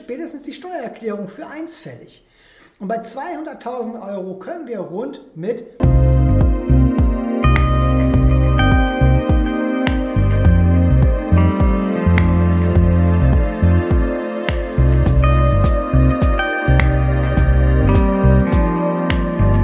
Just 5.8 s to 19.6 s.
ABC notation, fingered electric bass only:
X:1
M:4/4
L:1/16
Q:"Swing 16ths" 1/4=104
K:Cdor
V:1 name="Fingered electric bass" clef=bass
C,,3 G,,, z2 C,, z4 C,,4- C,, | C,,3 G,,, z2 C,, z6 z G,,,2 | F,,3 C,, z2 F,, z4 F,,4- F,, | F,,3 C,, z2 F,, z6 z C,,2 |
C,,3 G,,, z2 C,, z4 C,,4- C,, | C,,3 G,,, z2 C,, z6 z G,,,2 |]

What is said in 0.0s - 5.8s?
spätestens die Steuererklärung für 1 fällig. Und bei 200.000 Euro können wir rund mit,